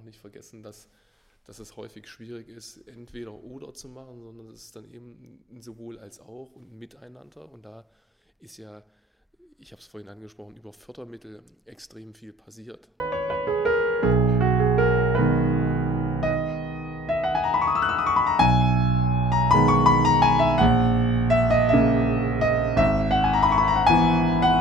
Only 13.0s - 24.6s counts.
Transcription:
Already playing: D#3 G#3 B3 B4 C#5
13.12 C#5
13.30 B4
13.47 G#4
13.65 A#4
14.03 B1 G#4
14.41 F#4
14.60 G#4
14.78 A#4
15.15 D#3 B3 B4
15.19 G#3
16.23 D#5
17.09 E5
17.24 F#5
17.35 G#5
17.44 A#5
17.54 B5
17.61 C#6
17.67 D#6
17.75 E6
17.82 F#6
17.89 E6
17.99 D#6
18.06 C#6
18.16 B5
18.26 A#5
18.39 B1 G#5
19.32 A#5
19.51 D#3 G#3 B5
19.55 B3
19.68 C#6
19.86 B5
20.05 A#5
20.22 G#5
20.39 E5
20.58 A#1 F#5
21.30 E5
21.50 D#5
21.69 C#3 E5
21.73 A#3 C#4
22.41 D#5
22.76 G#1 E5
23.11 F#5
23.24 G#5
23.33 A#5
23.43 B5
23.52 C#6
23.58 B5
23.68 A#5
23.76 F#5
23.87 E3 B3 G#5
24.42 F#5

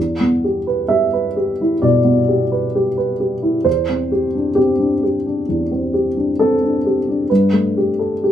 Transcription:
Already playing: E2
0.21 B3
0.44 G4
0.67 B4
0.88 G4 E5
1.13 B4
1.37 G4
1.61 E4
1.82 B2 D5
2.04 B3
2.28 G4
2.52 B4
2.75 G4
2.97 B4
3.20 G4
3.43 E4
3.65 E2 C5
3.89 C4
4.12 G4
4.35 D4
4.55 C4 G4
4.79 D4
5.03 G4
5.26 D4
5.49 E2
5.72 C4
5.94 G4
6.17 D4
6.39 C4 A4
6.63 D4
6.86 G4
7.09 D4
7.30 G2 B4
7.53 A3
7.77 G4
7.99 A4
8.24 G4

